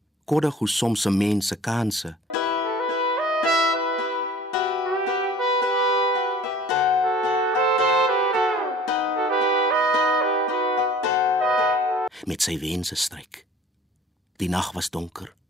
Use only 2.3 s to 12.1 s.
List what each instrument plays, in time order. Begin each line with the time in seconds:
2.33 cavaquinho E4 G4 B4 E5
2.64 trumpet A4
2.79 trumpet B4
2.89 cavaquinho E4 G4 B4 E5
3.18 trumpet D#5
3.43 cavaquinho E4 G4 B4 E5, trumpet E5
3.74 trumpet B4
3.98 cavaquinho E4 G4 B4 E5
4.53 cavaquinho F#4 G4 B4 E5
4.85 trumpet G4
5.06 cavaquinho F#4 G4 B4 E5
5.39 trumpet B4
5.61 trumpet G4 B4, cavaquinho G4 B4 E5
6.15 cavaquinho F#4 G4 B4 E5
6.44 cavaquinho G4 B4 E5
6.69 cavaquinho F#4 A4 C5 F#5
7.03 trumpet F#4 A4
7.23 cavaquinho F#4 A4 C5 F#5
7.54 trumpet A4 C5, cavaquinho A4 C5 F#5
7.78 cavaquinho F#4 A4 C5 F#5, trumpet A4 C5
8.08 trumpet G4 B4
8.33 cavaquinho F#4 A4 C5 F#5, trumpet F#4 A4
8.88 cavaquinho D#4 B4 D#5 F#5
9.17 trumpet F#4 A4
9.29 trumpet G4 B4
9.41 cavaquinho D#4 B4 D#5 F#5
9.71 trumpet B4 D#5
9.94 cavaquinho D#4 B4 D#5 F#5
10.22 trumpet G4 B4
10.48 cavaquinho D#4 B4 D#5 F#5, trumpet F#4 B4
10.77 cavaquinho B4 D#5 F#5
11.03 cavaquinho F#4 A4 C5 F#5
11.40 trumpet B4 D#5
11.58 cavaquinho F#4 A4 C5 F#5
11.87 trumpet A4
11.91 trumpet F#4